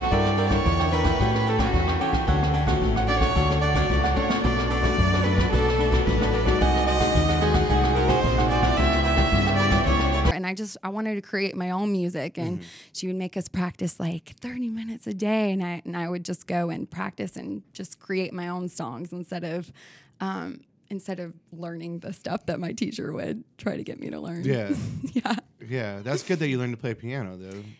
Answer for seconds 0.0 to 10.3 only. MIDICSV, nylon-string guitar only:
0, 0, Header, 1, 2, 480
1, 0, Start_track
1, 0, Tempo, 541516
1, 98, Time_signature, 4, 2, 24, 8
1, 9138, End_track
2, 0, Start_track
2, 0, Title_t, "Nylon-string guitar"
2, 0, Program_c, 0, 24
2, 99, Note_on_c, 0, 55, 53
2, 106, Note_on_c, 0, 62, 52
2, 108, Note_on_c, 0, 64, 59
2, 110, Note_on_c, 0, 70, 58
2, 325, Note_off_c, 0, 64, 0
2, 326, Note_off_c, 0, 62, 0
2, 329, Note_off_c, 0, 70, 0
2, 446, Note_on_c, 0, 62, 66
2, 452, Note_on_c, 0, 64, 61
2, 458, Note_on_c, 0, 70, 74
2, 556, Note_off_c, 0, 55, 0
2, 584, Note_on_c, 0, 50, 55
2, 773, Note_off_c, 0, 62, 0
2, 776, Note_off_c, 0, 64, 0
2, 779, Note_off_c, 0, 70, 0
2, 818, Note_on_c, 0, 62, 60
2, 819, Note_on_c, 0, 64, 53
2, 824, Note_on_c, 0, 70, 56
2, 1019, Note_off_c, 0, 64, 0
2, 1020, Note_off_c, 0, 62, 0
2, 1021, Note_off_c, 0, 70, 0
2, 1036, Note_off_c, 0, 50, 0
2, 1067, Note_on_c, 0, 45, 54
2, 1070, Note_on_c, 0, 55, 54
2, 1075, Note_on_c, 0, 61, 49
2, 1076, Note_on_c, 0, 66, 63
2, 1287, Note_off_c, 0, 55, 0
2, 1289, Note_off_c, 0, 61, 0
2, 1291, Note_off_c, 0, 66, 0
2, 1406, Note_on_c, 0, 55, 58
2, 1410, Note_on_c, 0, 66, 69
2, 1412, Note_on_c, 0, 61, 53
2, 1518, Note_off_c, 0, 45, 0
2, 1543, Note_on_c, 0, 52, 54
2, 1733, Note_off_c, 0, 55, 0
2, 1734, Note_off_c, 0, 61, 0
2, 1735, Note_off_c, 0, 66, 0
2, 1774, Note_on_c, 0, 55, 58
2, 1779, Note_on_c, 0, 61, 57
2, 1784, Note_on_c, 0, 66, 63
2, 1917, Note_off_c, 0, 55, 0
2, 1918, Note_off_c, 0, 61, 0
2, 1918, Note_off_c, 0, 66, 0
2, 1995, Note_off_c, 0, 52, 0
2, 2015, Note_on_c, 0, 50, 54
2, 2020, Note_on_c, 0, 57, 46
2, 2026, Note_on_c, 0, 61, 55
2, 2028, Note_on_c, 0, 66, 58
2, 2242, Note_off_c, 0, 57, 0
2, 2243, Note_off_c, 0, 61, 0
2, 2247, Note_off_c, 0, 66, 0
2, 2369, Note_on_c, 0, 57, 59
2, 2375, Note_on_c, 0, 61, 58
2, 2375, Note_on_c, 0, 66, 70
2, 2473, Note_off_c, 0, 50, 0
2, 2502, Note_on_c, 0, 45, 54
2, 2695, Note_off_c, 0, 57, 0
2, 2696, Note_off_c, 0, 61, 0
2, 2697, Note_off_c, 0, 66, 0
2, 2730, Note_on_c, 0, 57, 49
2, 2736, Note_on_c, 0, 61, 54
2, 2738, Note_on_c, 0, 66, 59
2, 2935, Note_off_c, 0, 57, 0
2, 2936, Note_off_c, 0, 61, 0
2, 2938, Note_off_c, 0, 66, 0
2, 2955, Note_off_c, 0, 45, 0
2, 2974, Note_on_c, 0, 50, 53
2, 2977, Note_on_c, 0, 57, 50
2, 2981, Note_on_c, 0, 61, 51
2, 2983, Note_on_c, 0, 66, 62
2, 3298, Note_off_c, 0, 57, 0
2, 3299, Note_off_c, 0, 61, 0
2, 3301, Note_off_c, 0, 66, 0
2, 3317, Note_on_c, 0, 57, 56
2, 3326, Note_on_c, 0, 66, 60
2, 3431, Note_off_c, 0, 50, 0
2, 3461, Note_on_c, 0, 45, 56
2, 3648, Note_off_c, 0, 57, 0
2, 3653, Note_off_c, 0, 66, 0
2, 3691, Note_on_c, 0, 57, 58
2, 3696, Note_on_c, 0, 61, 61
2, 3700, Note_on_c, 0, 66, 57
2, 3835, Note_off_c, 0, 57, 0
2, 3836, Note_off_c, 0, 61, 0
2, 3839, Note_off_c, 0, 66, 0
2, 3915, Note_off_c, 0, 45, 0
2, 3934, Note_on_c, 0, 57, 50
2, 3938, Note_on_c, 0, 47, 59
2, 3941, Note_on_c, 0, 62, 51
2, 3944, Note_on_c, 0, 66, 53
2, 4160, Note_off_c, 0, 57, 0
2, 4164, Note_off_c, 0, 62, 0
2, 4165, Note_off_c, 0, 66, 0
2, 4276, Note_on_c, 0, 57, 62
2, 4281, Note_on_c, 0, 62, 68
2, 4287, Note_on_c, 0, 66, 66
2, 4393, Note_off_c, 0, 47, 0
2, 4402, Note_on_c, 0, 54, 56
2, 4608, Note_off_c, 0, 57, 0
2, 4611, Note_off_c, 0, 62, 0
2, 4612, Note_off_c, 0, 66, 0
2, 4644, Note_on_c, 0, 57, 54
2, 4651, Note_on_c, 0, 62, 51
2, 4651, Note_on_c, 0, 66, 54
2, 4792, Note_off_c, 0, 57, 0
2, 4793, Note_off_c, 0, 62, 0
2, 4795, Note_off_c, 0, 66, 0
2, 4866, Note_off_c, 0, 54, 0
2, 4885, Note_on_c, 0, 47, 59
2, 4887, Note_on_c, 0, 57, 54
2, 4890, Note_on_c, 0, 62, 51
2, 4893, Note_on_c, 0, 66, 62
2, 5032, Note_off_c, 0, 57, 0
2, 5032, Note_off_c, 0, 62, 0
2, 5036, Note_off_c, 0, 66, 0
2, 5126, Note_on_c, 0, 57, 54
2, 5131, Note_on_c, 0, 62, 50
2, 5134, Note_on_c, 0, 66, 70
2, 5348, Note_off_c, 0, 47, 0
2, 5374, Note_on_c, 0, 54, 59
2, 5453, Note_off_c, 0, 57, 0
2, 5456, Note_off_c, 0, 62, 0
2, 5457, Note_off_c, 0, 66, 0
2, 5496, Note_on_c, 0, 57, 55
2, 5500, Note_on_c, 0, 62, 62
2, 5504, Note_on_c, 0, 66, 66
2, 5698, Note_off_c, 0, 57, 0
2, 5701, Note_off_c, 0, 62, 0
2, 5702, Note_off_c, 0, 66, 0
2, 5728, Note_on_c, 0, 56, 54
2, 5731, Note_on_c, 0, 63, 55
2, 5735, Note_on_c, 0, 66, 66
2, 5832, Note_off_c, 0, 54, 0
2, 5867, Note_on_c, 0, 48, 56
2, 6175, Note_off_c, 0, 56, 0
2, 6176, Note_off_c, 0, 63, 0
2, 6179, Note_off_c, 0, 66, 0
2, 6213, Note_on_c, 0, 56, 58
2, 6217, Note_on_c, 0, 63, 62
2, 6223, Note_on_c, 0, 66, 70
2, 6319, Note_off_c, 0, 48, 0
2, 6342, Note_on_c, 0, 48, 57
2, 6538, Note_off_c, 0, 56, 0
2, 6540, Note_off_c, 0, 63, 0
2, 6543, Note_off_c, 0, 66, 0
2, 6570, Note_on_c, 0, 56, 53
2, 6576, Note_on_c, 0, 63, 53
2, 6580, Note_on_c, 0, 66, 65
2, 6777, Note_off_c, 0, 56, 0
2, 6778, Note_off_c, 0, 63, 0
2, 6781, Note_off_c, 0, 66, 0
2, 6797, Note_off_c, 0, 48, 0
2, 6829, Note_on_c, 0, 56, 51
2, 6831, Note_on_c, 0, 48, 50
2, 6837, Note_on_c, 0, 63, 49
2, 6840, Note_on_c, 0, 66, 60
2, 7026, Note_off_c, 0, 56, 0
2, 7029, Note_off_c, 0, 63, 0
2, 7031, Note_off_c, 0, 66, 0
2, 7062, Note_on_c, 0, 56, 58
2, 7070, Note_on_c, 0, 63, 54
2, 7072, Note_on_c, 0, 66, 59
2, 7283, Note_off_c, 0, 48, 0
2, 7286, Note_off_c, 0, 56, 0
2, 7291, Note_off_c, 0, 63, 0
2, 7291, Note_off_c, 0, 66, 0
2, 7316, Note_on_c, 0, 48, 53
2, 7435, Note_on_c, 0, 56, 60
2, 7440, Note_on_c, 0, 63, 55
2, 7444, Note_on_c, 0, 66, 63
2, 7630, Note_off_c, 0, 56, 0
2, 7632, Note_off_c, 0, 63, 0
2, 7633, Note_off_c, 0, 66, 0
2, 7661, Note_on_c, 0, 55, 63
2, 7668, Note_on_c, 0, 59, 60
2, 7675, Note_on_c, 0, 64, 65
2, 7764, Note_off_c, 0, 48, 0
2, 7804, Note_on_c, 0, 49, 57
2, 8103, Note_off_c, 0, 55, 0
2, 8106, Note_off_c, 0, 59, 0
2, 8110, Note_off_c, 0, 64, 0
2, 8139, Note_on_c, 0, 55, 65
2, 8144, Note_on_c, 0, 59, 68
2, 8144, Note_on_c, 0, 64, 68
2, 8249, Note_off_c, 0, 49, 0
2, 8281, Note_on_c, 0, 49, 54
2, 8342, Note_off_c, 0, 55, 0
2, 8343, Note_off_c, 0, 59, 0
2, 8344, Note_off_c, 0, 64, 0
2, 8409, Note_on_c, 0, 55, 60
2, 8413, Note_on_c, 0, 59, 52
2, 8416, Note_on_c, 0, 64, 60
2, 8597, Note_off_c, 0, 55, 0
2, 8599, Note_off_c, 0, 59, 0
2, 8601, Note_off_c, 0, 64, 0
2, 8614, Note_on_c, 0, 55, 53
2, 8618, Note_on_c, 0, 59, 62
2, 8623, Note_on_c, 0, 64, 67
2, 8700, Note_off_c, 0, 55, 0
2, 8701, Note_off_c, 0, 59, 0
2, 8704, Note_off_c, 0, 64, 0
2, 8728, Note_off_c, 0, 49, 0
2, 8756, Note_on_c, 0, 49, 53
2, 8761, Note_on_c, 0, 55, 59
2, 8765, Note_on_c, 0, 59, 50
2, 8771, Note_on_c, 0, 64, 59
2, 9072, Note_off_c, 0, 55, 0
2, 9073, Note_off_c, 0, 59, 0
2, 9078, Note_off_c, 0, 64, 0
2, 9093, Note_on_c, 0, 55, 51
2, 9097, Note_on_c, 0, 59, 64
2, 9104, Note_on_c, 0, 64, 64
2, 9138, Note_off_c, 0, 49, 0
2, 9138, Note_off_c, 0, 55, 0
2, 9138, Note_off_c, 0, 59, 0
2, 9138, Note_off_c, 0, 64, 0
2, 9138, End_track
0, 0, End_of_file